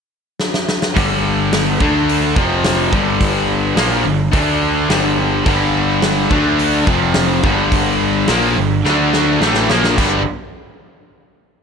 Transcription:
0.40 snare
0.54 snare
0.69 snare
0.82 snare
0.96 picked electric bass G1, overdriven electric guitar G2 D3 G3, kick, open hi-hat
1.53 snare, open hi-hat
1.80 picked electric bass D2, overdriven electric guitar D3 A3 D4, kick
2.09 open hi-hat
2.36 picked electric bass F1, overdriven electric guitar F2 C3 F3, kick
2.64 snare, open hi-hat
2.92 picked electric bass G1, overdriven electric guitar G2 D3 G3, kick
3.21 kick, open hi-hat
3.76 picked electric bass A#1, overdriven electric guitar A#2 F3 A#3, snare, open hi-hat
4.05 picked electric bass G1, overdriven electric guitar G2 D3
4.32 picked electric bass D2, overdriven electric guitar D3 A3 D4, kick, open hi-hat
4.89 picked electric bass G1, overdriven electric guitar G2 D3 G3, snare, open hi-hat
5.46 picked electric bass G1, overdriven electric guitar G2 D3 G3, kick, open hi-hat
6.02 snare, open hi-hat
6.30 picked electric bass D2, overdriven electric guitar D3 A3 D4, kick
6.59 open hi-hat
6.87 picked electric bass F1, overdriven electric guitar F2 C3 F3, kick
7.14 snare, open hi-hat
7.43 picked electric bass G1, overdriven electric guitar G2 D3 G3, kick
7.72 kick, open hi-hat
8.28 picked electric bass A#1, overdriven electric guitar A#2 F3 A#3, snare, open hi-hat
8.56 picked electric bass G1, overdriven electric guitar G2 D3
8.84 picked electric bass D2, overdriven electric guitar D3 A3 D4, snare
9.13 snare
9.41 picked electric bass A1, overdriven electric guitar A2 E3 A3, snare
9.54 snare
9.70 picked electric bass A#1, overdriven electric guitar A#2 F3 A#3, snare
9.84 snare
9.97 picked electric bass G1, overdriven electric guitar G2 D3 G3, kick, crash

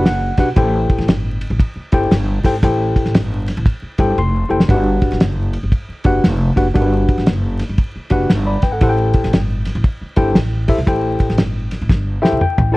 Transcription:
Already playing: upright bass F#1
0.06 tine electric piano F#5, snare, ride
0.37 upright bass B1, tine electric piano D4 F#4 G4 B4 F#5, kick, snare, ride
0.56 upright bass A1, tine electric piano A2 E4 G4 A4 C5 G5, kick, ride
0.90 kick, ride
0.98 upright bass A1, snare
1.08 upright bass G1, snare, ride
1.41 ride
1.50 upright bass A1
1.60 kick, ride
1.76 muted upright bass stroke
1.92 upright bass G1, tine electric piano E4 G4 A4 C5 G5, kick, ride
2.11 upright bass G1, snare, ride
2.44 upright bass G#1, tine electric piano E4 G4 A4 C5 G5, kick, snare, open hi-hat, ride
2.63 upright bass A1, tine electric piano A2 E4 G4 A4 C5 G5, kick, hi-hat pedal, ride
2.96 kick, ride
3.06 upright bass A1, snare
3.15 upright bass G1, snare, ride
3.48 snare, ride
3.57 upright bass A1
3.66 kick, ride
3.82 muted upright bass stroke
3.98 upright bass G1, tine electric piano E4 G4 A4 C5 G5, kick, ride
4.18 upright bass F1, tine electric piano C6
4.49 upright bass F#1, tine electric piano E4 G4 A4 C5 G5
4.60 snare
4.68 upright bass G1, tine electric piano G2 D4 F#4 G4 B4 F#5, kick, ride
5.02 kick, ride
5.12 upright bass G1, snare
5.20 upright bass F#1, snare, ride
5.53 ride
5.63 upright bass G1
5.72 kick, ride
5.89 muted upright bass stroke
6.04 upright bass F#1, tine electric piano D4 F#4 G4 B4 F#5, kick, ride
6.24 upright bass F1, snare, ride
6.56 upright bass F#1, tine electric piano D4 F#4 G4 B4 F#5, kick, ride
6.74 upright bass G1, tine electric piano G2 D4 F#4 G4 A#4 F#5, kick, ride
6.82 tine electric piano B4
7.09 kick, ride
7.18 upright bass G1, snare
7.26 upright bass F#1, snare, ride
7.59 snare, ride
7.69 upright bass G1
7.78 kick, ride
7.96 muted upright bass stroke
8.10 upright bass F#1, tine electric piano D4 F#4 G4 B4 F#5, kick, ride
8.30 upright bass G1, snare, ride
8.47 tine electric piano D5 B5
8.62 upright bass G#1, tine electric piano B4 G5, kick, snare, ride
8.72 tine electric piano A4 F#5
8.81 upright bass A1, tine electric piano A2 E4 G4 A4 C5 F#5, kick, ride
8.89 tine electric piano G5
9.14 kick, ride
9.24 upright bass A1, snare
9.33 upright bass G1, snare, ride
9.65 snare, ride
9.75 upright bass A1
9.84 kick, ride
10.01 muted upright bass stroke
10.16 upright bass G1, tine electric piano E4 G4 A4 C5 G5, kick, ride
10.35 upright bass A1, snare, ride
10.68 tine electric piano E4 G4 A4 C5 E5, kick, open hi-hat, ride
10.78 upright bass B1
10.86 upright bass A1, tine electric piano A2 E4 G4 A4 C5 G5, kick, hi-hat pedal, ride
11.20 kick, ride
11.30 upright bass A1, snare
11.38 upright bass G1, snare, ride
11.71 snare, ride
11.82 upright bass A1
11.89 upright bass G1, kick, snare
12.22 tine electric piano E4 G4 A4 C5 E5 G5, muted upright bass stroke, snare
12.32 upright bass B1
12.41 tine electric piano G5, muted upright bass stroke, mid tom
12.58 upright bass A1, floor tom
12.72 tine electric piano E4 G4 A4 A5

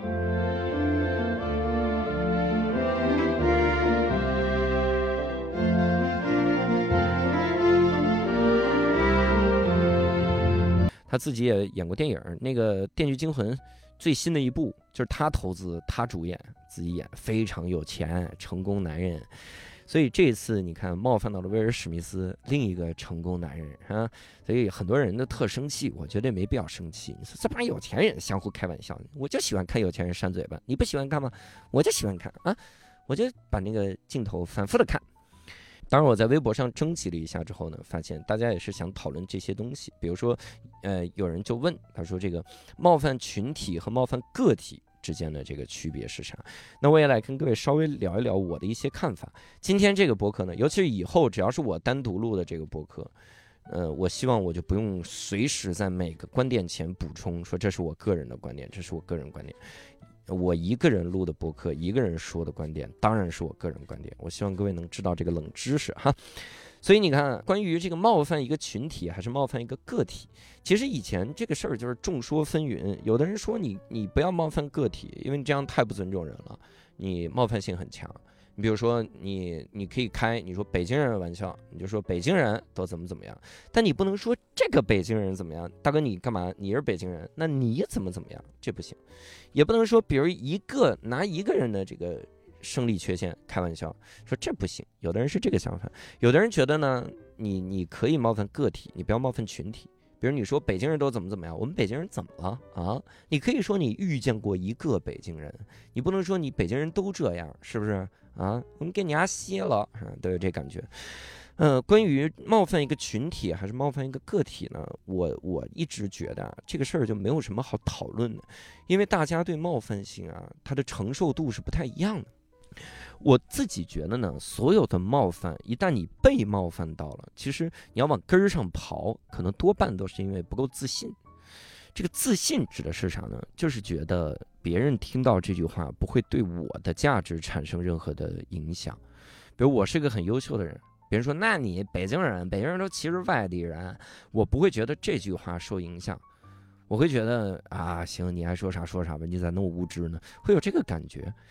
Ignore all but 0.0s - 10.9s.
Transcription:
0.01 double bass section F2, bassoon F3, french horn section A3, cello section A3, clarinet A4, oboe C5, flute section F5
0.25 viola section F4, violin section A4 C5
0.36 french horn section A#3, cello section A#3
0.48 cello section C4, french horn section C4
0.71 double bass section F2, bassoon E3, cello section D4, french horn section D4, oboe C5
0.94 viola section F4, violin section A4 C5
1.07 french horn section C4, cello section C4
1.17 cello section A#3, french horn section A#3
1.38 double bass section D2, bassoon D3, french horn section A3, cello section A3, viola section F4, clarinet A4, violin section A4 D5, oboe D5, flute section F5
1.61 cello section A#3, french horn section A#3, viola section F4, violin section A4 D5
1.83 french horn section A3, cello section A3
2.06 double bass section D2, bassoon D3, cello section F3, french horn section F3, clarinet A4, flute section D5, oboe F5
2.28 viola section F4, violin section A4 D5
2.50 french horn section A3, cello section A3
2.72 double bass section E2, bassoon E3, french horn section C4, cello section C4, viola section G4, clarinet G4, violin section C5, oboe C5, flute section E5
3.07 french horn section D4, cello section D4
3.17 french horn section E4, cello section E4
3.40 double bass section D2, bassoon D3, french horn section F4, clarinet F4, cello section F4, viola section F4, violin section A#4 D5, oboe A#4, flute section F5
3.86 french horn section A#3, cello section A#3
4.09 double bass section C2, bassoon C3, timpani C3, french horn section C4, cello section C4, viola section G4, clarinet G4, violin section C5 E5, oboe C5, flute section E5
4.81 bassoon C3
5.18 bassoon D3
5.28 bassoon E3
5.53 double bass section F2, bassoon F3, french horn section A3, cello section A3, viola section F4, clarinet F4, oboe C5, violin section C5 F5, flute section F5
5.77 viola section F4, violin section C5 F5
5.88 french horn section A#3, cello section A#3
5.99 french horn section C4, cello section C4, viola section F4, violin section C5 F5
6.22 double bass section A#1, cello section D4, french horn section D4, viola section F4, violin section A#4 F5, oboe A#4
6.45 viola section F4, violin section A#4 F5
6.58 cello section C4, french horn section C4
6.67 cello section A#3, french horn section A#3, viola section F4, violin section A#4 F5
6.90 double bass section F1, timpani F2, cello section C4, french horn section C4, viola section F4, violin section A4 F5
7.12 viola section F4, violin section A4 F5
7.24 french horn section D4, cello section D4
7.35 cello section E4, french horn section E4, viola section F4, violin section A4 F5
7.57 double bass section F1, cello section F4, viola section F4, french horn section F4, violin section A4 F5, oboe A4
7.81 viola section F4, violin section A4 F5
7.92 french horn section D4, cello section D4
8.03 cello section A3, french horn section A3, viola section F4, violin section A4 F5
8.25 double bass section A#1, bassoon A#2, cello section A#3, french horn section A#3, viola section G4, clarinet G4, oboe A#4, violin section A#4 D5, flute section D5
8.58 french horn section C4, cello section C4
8.69 french horn section D4, cello section D4
8.93 double bass section C2, bassoon C3, french horn section E4, cello section E4, viola section G4, violin section A#4 C5, flute section C5
9.28 french horn section A3, cello section A3
9.41 french horn section G3, cello section G3
9.65 timpani F2, double bass section F2, french horn section F3, cello section F3, clarinet F4, viola section F4, oboe A4, violin section A4 C5
9.74 timpani F2
9.90 timpani F2
9.98 timpani F2
10.06 timpani F2
10.13 timpani F2
10.21 timpani F2
10.29 timpani F2
10.36 timpani F2, violin section C5
10.45 timpani F2
10.53 timpani F2
10.60 timpani F2
10.69 timpani F2
10.76 timpani F2, violin section D5
10.84 timpani F2

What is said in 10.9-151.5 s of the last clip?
他自己也演过电影，那个《电锯惊魂》最新的一部就是他投资、他主演、自己演，非常有钱，成功男人。所以这次你看冒犯到了威尔史密斯，另一个成功男人啊，所以很多人都特生气，我觉得没必要生气。你说这帮有钱人相互开玩笑，我就喜欢看有钱人扇嘴巴，你不喜欢看吗？我就喜欢看啊，我就把那个镜头反复的看。当然我在微博上征集了一下之后呢，发现大家也是想讨论这些东西，比如说，呃，有人就问他说这个冒犯群体和冒犯个体。之间的这个区别是啥？那我也来跟各位稍微聊一聊我的一些看法。今天这个博客呢，尤其是以后只要是我单独录的这个博客，呃，我希望我就不用随时在每个观点前补充说这是我个人的观点，这是我个人观点。我一个人录的博客，一个人说的观点，当然是我个人观点。我希望各位能知道这个冷知识哈。所以你看，关于这个冒犯一个群体还是冒犯一个个体，其实以前这个事儿就是众说纷纭。有的人说你你不要冒犯个体，因为你这样太不尊重人了，你冒犯性很强。你比如说你你可以开你说北京人的玩笑，你就说北京人都怎么怎么样，但你不能说这个北京人怎么样，大哥你干嘛？你是北京人，那你怎么怎么样？这不行，也不能说比如一个拿一个人的这个。生理缺陷，开玩笑说这不行。有的人是这个想法，有的人觉得呢，你你可以冒犯个体，你不要冒犯群体。比如你说北京人都怎么怎么样，我们北京人怎么了啊？你可以说你遇见过一个北京人，你不能说你北京人都这样，是不是啊？我们给你丫歇了啊，都有这感觉。嗯，关于冒犯一个群体还是冒犯一个个体呢？我我一直觉得这个事儿就没有什么好讨论的，因为大家对冒犯性啊，它的承受度是不太一样的。我自己觉得呢，所有的冒犯，一旦你被冒犯到了，其实你要往根儿上刨，可能多半都是因为不够自信。这个自信指的是啥呢？就是觉得别人听到这句话不会对我的价值产生任何的影响。比如我是个很优秀的人，别人说那你北京人，北京人都歧视外地人，我不会觉得这句话受影响。我会觉得啊，行，你爱说啥说啥吧，你咋那么无知呢？会有这个感觉。